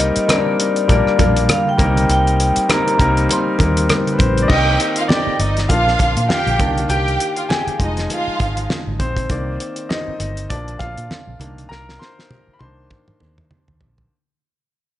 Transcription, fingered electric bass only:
Already playing: C2
0.16 muted fingered electric bass stroke
0.89 A#1
1.19 A#1
1.79 C2
2.09 C2
2.57 muted fingered electric bass stroke
3.00 C2
3.60 D#2
4.20 A#1
4.50 C2
5.27 muted fingered electric bass stroke
5.39 G1
5.70 A#1
6.00 A#1
6.17 A#2
6.46 A#1
6.60 C2
6.89 C2
7.67 muted fingered electric bass stroke
7.79 F1
8.27 muted fingered electric bass stroke
8.40 G#1
8.87 G#1
9.00 A#1
9.30 C2
10.08 muted fingered electric bass stroke
10.20 G1
10.50 A#1
10.80 A#1
10.97 A#2
11.27 A#1
11.39 C2
11.70 C2
12.48 muted fingered electric bass stroke
12.61 C2
13.08 muted fingered electric bass stroke
13.21 D#2
13.69 D#2
13.81 A#1

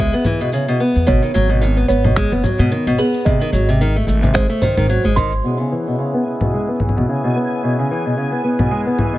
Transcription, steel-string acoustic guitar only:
0.00 G#3
0.14 B3
0.26 E3
0.41 B2
0.53 C#3
0.68 B2
0.80 B3
1.07 B2
1.22 D#3
1.34 F#3
1.50 B2
1.61 D#3
1.77 B3
1.88 B3
2.04 B2
2.17 G#3
2.32 B3
2.44 F#3
2.59 B2
2.72 D#3
2.87 B2
2.98 B3
3.26 C3
3.41 D#3
3.53 F#3
3.69 C3
3.81 D#3
3.96 A3
4.08 A3
4.22 C3
4.34 G#3
4.49 A3
4.63 D#3
4.78 D#3
4.89 F#3
5.05 G#3
5.16 D#3
5.44 B2
5.60 C#3
5.72 E3
5.88 B2
5.99 C#3
6.14 B3
6.26 B3
6.42 B2
6.54 G#3
6.68 B3
6.81 E3
6.96 B2
7.09 C#3
7.24 B2
7.36 B3
7.63 B2
7.79 C#3
7.91 E3
8.06 B2
8.17 C#3
8.32 B3
8.44 B3
8.59 B2
8.71 G#3
8.86 B3
8.98 E3
9.13 B2

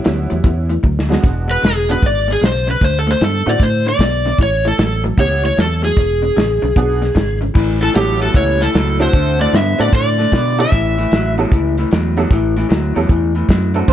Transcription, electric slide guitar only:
1.51 B4
1.66 G#4
1.91 B4
2.06 D5
2.33 G#4
2.45 C5
2.71 B4
2.85 C5
2.99 A4
3.11 C5
3.24 A4
3.49 D5
3.63 C5
3.89 D5
4.43 C#5
4.68 A4
5.20 C#5
5.46 C#5
5.60 A4
5.85 G#4
7.83 A4
7.96 G4
8.23 A4
8.36 C#5
8.62 A4
9.02 C5
9.41 D5
9.56 E5
9.80 D5
9.95 D5
10.61 E5

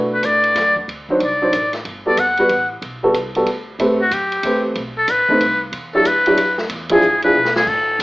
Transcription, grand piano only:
Already playing: A3 D4 F#4 B4
1.10 F#3 D4 D#4 C5
1.42 F#3 D4 D#4 C5
2.06 G3 B3 F#4 A4
2.39 G3 B3 F#4 B4
3.03 G3 B3 F#4 A4
3.36 G3 B3 F#4 A4
3.80 A3 C4 G4 B4
4.45 A3 C4 G4 B4
5.30 A3 C4 D#4 B4
5.94 F#3 D4 E4 G4
6.27 F#3 D4 E4 G4
6.91 F3 D4 E4 G#4
7.24 F3 D4 E4 G#4

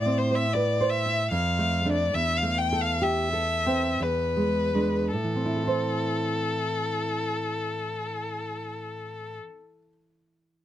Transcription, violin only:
0.00 D5
0.18 C5
0.35 E5
0.53 D5
0.90 E5
1.31 F5
1.92 D5
2.14 E5
2.37 F5
2.58 G5
2.81 F5
3.03 E5
4.03 B4
5.13 A4

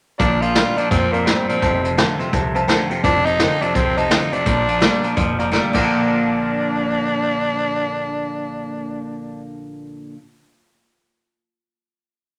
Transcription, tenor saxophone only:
0.19 D4
0.42 F4
0.77 D4
0.90 C4
1.13 A#3
1.27 C4
1.49 C4
3.03 D4
3.26 D#4
3.62 D4
3.75 C4
3.97 D#4
4.33 D4
5.74 D4

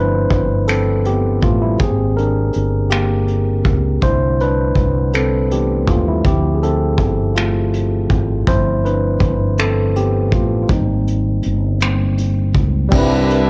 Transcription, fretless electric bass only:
Already playing: G1
0.32 G1
1.43 A1
1.81 G#1
2.56 G1
3.66 C#2
4.03 C2
4.77 C2
5.89 D#2
6.26 D2
6.99 G1
8.11 G#1
8.48 G1
9.21 G1
10.33 A1
10.70 G#1
11.46 G1
12.56 C#2
12.93 C2

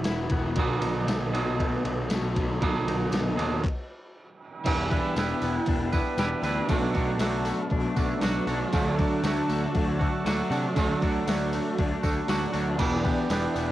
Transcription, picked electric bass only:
0.06 E1
0.30 E1
0.57 B1
0.82 B1
1.07 B1
1.33 B1
1.59 B2
1.85 B1
2.11 B1
2.37 B1
2.62 B1
2.86 B1
3.11 B1
3.37 D#2
4.66 E1
5.16 E1
5.42 E1
5.68 E1
6.18 E1
6.43 D2
6.70 B1
6.95 B1
7.18 B1
7.72 B1
7.97 B1
8.22 B1
8.47 B1
8.74 D2
9.23 D2
9.49 D2
9.76 D2
10.25 D2
10.50 C3
10.76 D2
11.03 D2
11.27 D2
11.79 D2
12.03 D2
12.29 D2
12.54 D2
12.79 E1
13.30 E1
13.55 E1

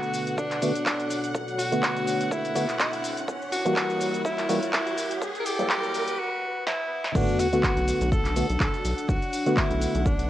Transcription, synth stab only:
Already playing: D3 A3 B3 F#4
0.62 D3 A3 B3 F#4
1.72 D3 A3 B3 F#4
2.55 D3 A3 B3 F#4
3.65 E3 G3 A#3 F#4
4.49 E3 G3 A#3 F#4
5.59 E3 F#3 G3 A#3
7.15 D3 A3 B3 F#4
7.53 D3 A3 B3 F#4
8.36 D3 A3 B3 F#4
9.46 D3 A3 B3 F#4

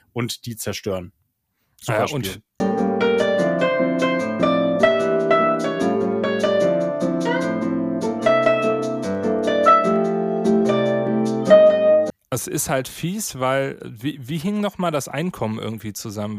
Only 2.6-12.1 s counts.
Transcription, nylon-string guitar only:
Already playing: A2
2.77 G3 A#3 C#4
3.38 D3 F3 C4 E4
3.78 F3 C4 E4
4.19 A2
4.38 F3 C4 E4
4.79 A#3 D4 G4
4.99 E3
5.39 A#3 D4 G4
5.80 A2 G3 C#4 F4
6.00 G3 C#4 F4
6.61 D3 F3 C4 E4
7.01 F3 C4 E4
7.42 A2
7.61 F3 C4 E4
8.02 A#3 E4 A4
8.22 C3
8.63 A#3 E4 A4
9.03 G2
9.23 A#3 E4 A4
9.83 F3 A3 E4 G4
10.44 A3 E4 G4
10.65 C3
11.06 A3 E4 G4
11.46 A2 G3 C4 D#4
12.07 F#3

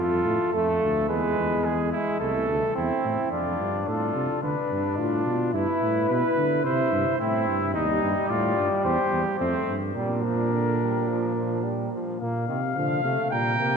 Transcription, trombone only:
Already playing: F4
0.54 A3
1.10 G#3
1.93 G#3
2.20 A3
2.75 C4
3.32 D4
4.43 D4
4.99 F4
5.53 E4
6.65 E4
7.19 C4
7.74 G3
9.40 A3
9.97 G3
10.24 F3
10.53 D3
10.81 G3
11.08 F3
11.36 F3
11.64 G3
11.93 F3
12.21 A#3
12.49 D#3
12.77 F3
13.04 A3
13.33 G3
13.59 A#3

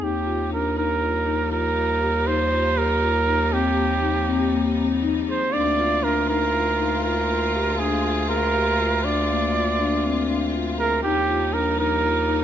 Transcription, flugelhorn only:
0.04 G4
0.53 A#4
0.78 A#4
1.52 A#4
2.27 C5
2.78 A#4
3.53 G4
5.28 C5
5.53 D5
6.04 A#4
6.29 A#4
7.04 A#4
7.79 G#4
8.30 A#4
9.04 D5
10.80 A#4
11.03 G4
11.54 A#4
11.79 A#4

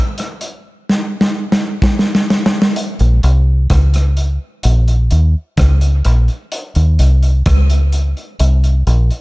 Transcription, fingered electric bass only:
3.01 A#1
3.24 C2
3.71 C#2
4.65 A#1
5.12 D#2
5.58 C#2
6.06 A#1
6.76 D#2
6.99 C2
7.46 C#2
8.40 C2
8.87 A#1

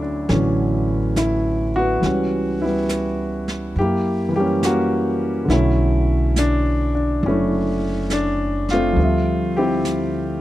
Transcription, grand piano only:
Already playing: D2 F#3 A3 C#4 D4 E4 C#5
0.02 D4
0.29 D3 E3 F#3 A3 B3 C#4
1.17 E4
1.76 B3 F#4
2.01 E3 G3 B3
2.05 C#4
2.62 G3 B3 E4
3.79 A#3 E4 G4
4.29 E3 G3
4.36 A#3 G4
4.40 C#4
4.65 A#3 C#4 F#4
5.45 D3 F#3
5.50 A3 C#4 E4
6.38 D4
6.95 D4
7.26 A3 C#4 E4
8.13 D4
8.71 A3 C4 F4
8.93 F3 G3
9.00 C4 E5
9.57 C4 E4 G4

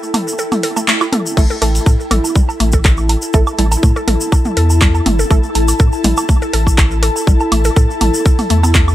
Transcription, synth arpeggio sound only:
0.39 A4
0.63 A4
0.77 A3
0.88 A3
1.01 E4
1.13 A4
1.37 A3
1.50 A4
1.62 A4
2.11 A4
2.35 G3
2.60 A3
2.73 A4
2.85 A4
3.34 A4
3.58 G3
3.83 A3
3.96 A4
4.08 A4
4.57 A4
4.81 G3
5.06 A3
5.19 A4
5.31 A4
5.80 A4
6.04 G3
6.29 A3
6.42 A4
6.53 A4
7.03 A4
7.27 G3
7.52 A3
7.65 A4
7.76 A4
8.26 A4
8.50 A3
8.63 B3
8.75 A3

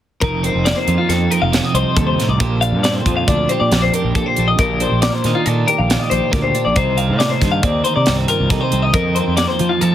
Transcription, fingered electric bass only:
0.22 F1
0.55 F1
0.87 F2
1.09 F2
1.42 F1
1.74 C2
1.97 D#2
2.28 C2
2.40 A#1
2.72 G2
3.06 F2
3.28 D2
3.61 A#2
3.71 A#1
4.04 A#1
4.38 A#1
4.58 A#1
4.91 A#1
5.24 A#2
5.46 A#2
5.79 A#1
6.11 A#1
6.33 D2
6.66 A#1
6.76 C2
7.09 A2
7.42 G2
7.63 D#2
7.96 C3
8.08 C2
8.40 C2
8.73 C2
8.94 F2
9.27 F2
9.60 F3
9.82 F3

